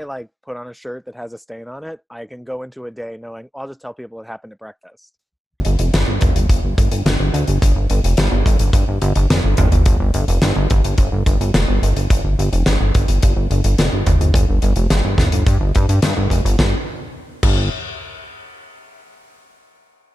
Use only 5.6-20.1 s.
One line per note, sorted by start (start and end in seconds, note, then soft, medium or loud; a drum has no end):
5.65 5.76 G1 loud
5.65 closed hi-hat medium
5.79 5.90 F1 medium
5.79 closed hi-hat medium
5.94 6.04 G1 loud
5.94 snare loud
5.94 closed hi-hat medium
6.08 6.18 G1 medium
6.21 6.33 G1 medium
6.21 kick loud
6.21 closed hi-hat medium
6.21 mid tom medium
6.36 6.46 G1 medium
6.36 closed hi-hat medium
6.50 6.60 G1 loud
6.50 kick loud
6.50 closed hi-hat loud
6.64 6.74 G1 medium
6.78 6.89 G1 medium
6.78 kick loud
6.78 closed hi-hat medium
6.92 7.03 G1 medium
6.92 closed hi-hat medium
7.06 7.17 G1 loud
7.06 snare loud
7.06 closed hi-hat medium
7.20 7.31 G1 medium
7.34 7.45 D2 medium
7.34 closed hi-hat medium
7.48 7.59 G1 medium
7.48 closed hi-hat medium
7.62 7.73 G1 loud
7.62 kick loud
7.62 closed hi-hat medium
7.76 7.87 G1 medium
7.90 8.01 G1 loud
7.90 closed hi-hat medium
8.04 8.15 F1 medium
8.04 closed hi-hat medium
8.17 8.29 G1 loud
8.17 snare loud
8.17 closed hi-hat medium
8.32 8.43 G1 medium
8.46 8.57 G1 loud
8.46 kick loud
8.46 closed hi-hat medium
8.59 8.71 G1 medium
8.59 closed hi-hat medium
8.73 8.84 G1 loud
8.73 kick loud
8.73 closed hi-hat medium
8.88 8.99 G1 medium
9.02 9.13 G1 loud
9.02 closed hi-hat medium
9.15 9.27 G1 medium
9.15 closed hi-hat medium
9.30 9.41 F1 loud
9.30 snare loud
9.30 closed hi-hat medium
9.44 9.55 G1 medium
9.57 9.69 G1 medium
9.57 closed hi-hat medium
9.57 mid tom loud
9.72 9.83 G1 medium
9.72 closed hi-hat medium
9.86 9.97 G1 loud
9.86 kick loud
9.86 closed hi-hat loud
10.00 10.11 G1 medium
10.14 10.25 G1 medium
10.14 closed hi-hat medium
10.28 10.39 F1 medium
10.28 closed hi-hat medium
10.42 10.53 G1 loud
10.42 snare loud
10.42 closed hi-hat loud
10.56 10.67 G1 medium
10.70 10.81 G1 loud
10.70 kick loud
10.70 closed hi-hat medium
10.84 10.95 G1 medium
10.84 closed hi-hat medium
10.98 11.09 G1 loud
10.98 kick loud
10.98 closed hi-hat medium
11.12 11.23 G1 medium
11.26 11.37 G1 medium
11.26 kick loud
11.26 closed hi-hat medium
11.40 11.51 G1 medium
11.40 closed hi-hat medium
11.54 11.65 F1 loud
11.54 snare loud
11.54 closed hi-hat medium
11.68 11.79 G1 medium
11.82 11.93 G1 medium
11.82 closed hi-hat medium
11.96 12.07 G1 medium
11.96 closed hi-hat medium
12.10 12.21 G1 loud
12.10 kick loud
12.10 closed hi-hat loud
12.24 12.35 G1 medium
12.38 12.49 G1 loud
12.38 closed hi-hat medium
12.52 12.63 F1 medium
12.52 closed hi-hat medium
12.66 12.77 G1 loud
12.66 snare loud
12.66 closed hi-hat medium
12.80 12.91 G1 medium
12.94 13.06 G1 medium
12.94 kick loud
12.94 closed hi-hat medium
13.08 13.19 G1 medium
13.08 closed hi-hat medium
13.22 13.34 G1 loud
13.22 kick loud
13.22 closed hi-hat medium
13.36 13.47 G1 medium
13.51 13.61 G1 medium
13.51 closed hi-hat medium
13.64 13.75 G1 medium
13.64 closed hi-hat medium
13.78 13.89 F1 loud
13.78 snare loud
13.78 closed hi-hat medium
13.92 14.03 G1 medium
14.06 14.17 G1 medium
14.06 closed hi-hat medium
14.06 mid tom medium
14.21 14.31 G1 medium
14.21 closed hi-hat medium
14.34 14.45 G1 loud
14.34 kick loud
14.34 closed hi-hat loud
14.49 14.59 G1 medium
14.62 14.73 G1 medium
14.62 closed hi-hat medium
14.76 14.87 F1 medium
14.76 closed hi-hat medium
14.90 15.02 G1 loud
14.90 snare loud
14.90 closed hi-hat loud
15.05 15.16 G1 medium
15.18 15.29 G1 medium
15.18 kick medium
15.18 snare medium
15.18 closed hi-hat medium
15.18 mid tom medium
15.32 15.44 G1 medium
15.32 closed hi-hat medium
15.47 15.58 G2 loud
15.47 kick loud
15.47 closed hi-hat loud
15.61 15.72 G1 medium
15.75 15.86 G2 medium
15.75 kick loud
15.75 closed hi-hat medium
15.89 16.00 G2 medium
15.89 closed hi-hat medium
16.02 16.14 G2 loud
16.02 snare loud
16.02 closed hi-hat loud
16.17 16.28 G1 medium
16.30 16.41 F1 medium
16.30 kick medium
16.30 closed hi-hat medium
16.45 16.56 G1 medium
16.45 closed hi-hat medium
16.59 16.75 G1 loud
16.59 kick loud
16.59 snare medium
17.43 17.69 G1 loud
17.43 kick loud
17.43 crash medium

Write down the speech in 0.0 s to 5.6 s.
like put on a shirt that has a stain on it i can go into a day knowing i'll just tell people it happened at breakfast